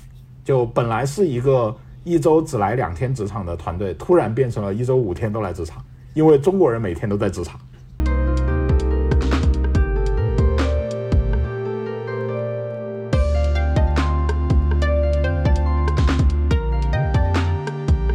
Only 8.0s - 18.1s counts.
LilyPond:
<<
  \new Staff \with { instrumentName = "Harp" } { \time 4/4 \key d \phrygian \tempo 4 = 142 c''8 f'8 g'8 a'8 bes'2 | g'8 a'8 bes'8 c''8 d''2 | g'8 a'8 bes'8 c''8 d''2 | d''8 f''8 g''8 a''8 c'''2 |
d''8 f''8 g''8 a''8 c'''2 | bes''8 f''8 g''8 a''8 bes''2 | }
  \new Staff \with { instrumentName = "Synth pluck" } { \time 4/4 \key d \phrygian r1 | r1 | r1 | c''4 f''8 ees''8 r2 |
d''4 c''8 d''8 r2 | bes'4 ees''8 d''8 r2 | }
  \new Staff \with { instrumentName = "Analog synth pad" } { \time 4/4 \key d \phrygian << { <bes ees'>1 | <a g'>1~ | <a g'>1 | <c' f'>1~ |
<c' f'>1 | <bes g'>1 | } \\ { c1 | bes,1~ | bes,1 | d1~ |
d1~ | d1 | } >> }
  \new Staff \with { instrumentName = "808-style bass" } { \clef bass \time 4/4 \key d \phrygian c,4 ees,16 c,16 c,4 c,8 ees,16 c,8. | g,,4 bes,16 g,,16 d,4 r8. g,,8 d,16 | r1 | d,4. d,4.~ d,16 d,8.~ |
d,4 f,16 d,16 d,4~ d,16 d,8 d,8. | bes,,4 d16 bes,,16 f,4 r8. bes,,8. | }
  \new DrumStaff \with { instrumentName = "Drums" } \drummode { \time 4/4 hh8. hh16 r8 bd16 hh16 r8 <hh bd ss>16 <hh sn>16 <hc sn>16 <hh bd>16 hh16 ss16 | <hh bd>8. hh16 r8 <hh bd>8 <hc hh sn>8. hh16 r16 <hh bd>8 ss16 | r4 r4 r4 r4 | <cymc hh bd>8. hh16 r8 <hh bd>8 <hc hh sn>8. <hh ss>16 r16 <hh bd>8 ss16 |
hh8. hh16 r8 bd16 hh16 r8 <hh ss>16 <hh bd sn>16 <hc sn>16 <hh bd>16 hh8 | <hh bd>8. hh16 r8 <hh bd>8 <hc hh sn>8. <hh ss>16 r16 <hh bd>8 ss16 | }
>>